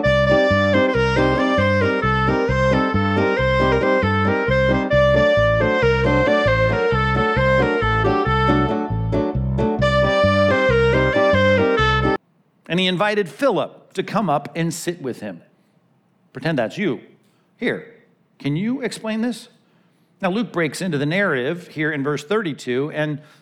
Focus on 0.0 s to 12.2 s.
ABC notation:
X:1
M:11/8
L:1/16
Q:1/4=136
K:none
V:1 name="Clarinet"
d2 d4 c3/2 c/2 _B2 c2 d2 c2 B2 A2 B2 | c2 A2 A2 _B2 c3 B c2 A2 B2 c2 c2 | d2 d4 c2 _B2 c2 d2 c2 B2 A2 A2 | c2 _B2 A2 G2 A4 z8 z2 |
d2 d4 c2 _B2 c2 d2 c2 B2 A2 A2 |]
V:2 name="Violin"
d2 d4 c3/2 c/2 _B2 c2 d2 c2 B2 A2 B2 | c2 A2 A2 _B2 c3 B c2 A2 B2 c2 c2 | d2 d4 c2 _B2 c2 d2 c2 B2 A2 A2 | c2 _B2 A2 G2 A4 z8 z2 |
d2 d4 c2 _B2 c2 d2 c2 B2 A2 A2 |]
V:3 name="Nylon-string guitar"
z2 [G,C_EG]2 z2 [G,CEG]2 z2 [G,CEG]2 [G,CEG]2 z2 [G,CEG]2 z2 [G,CEG]2 | z2 [G,C_EG]2 z2 [G,CEG]2 z2 [G,CEG]2 [G,CEG]2 z2 [G,CEG]2 z2 [G,CEG]2 | z2 [^F,A,D^F]2 z2 [F,A,DF]2 z2 [F,A,DF]2 [F,A,DF]2 z2 [F,A,DF]2 z2 [F,A,DF]2 | z2 [^F,A,D^F]2 z2 [F,A,DF]2 z2 [F,A,DF]2 [F,A,DF]2 z2 [F,A,DF]2 z2 [F,A,DF]2 |
z2 [G,C_EG]2 z2 [G,CEG]2 z2 [G,CEG]2 [G,CEG]2 z2 [G,CEG]2 z2 [G,CEG]2 |]
V:4 name="Fretless electric bass" clef=bass
C,,4 G,,4 C,,6 G,,4 C,,4 | C,,4 G,,4 C,,6 G,,4 C,,4 | C,,4 A,,,4 C,,6 A,,,4 C,,4 | C,,4 A,,,4 C,,6 A,,,4 C,,4 |
C,,4 G,,4 C,,6 G,,4 C,,4 |]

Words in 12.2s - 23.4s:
And he invited Philip to come up and sit with him. Pretend that's you. Here, can you explain this? Now, Luke breaks into the narrative here in verse 32 and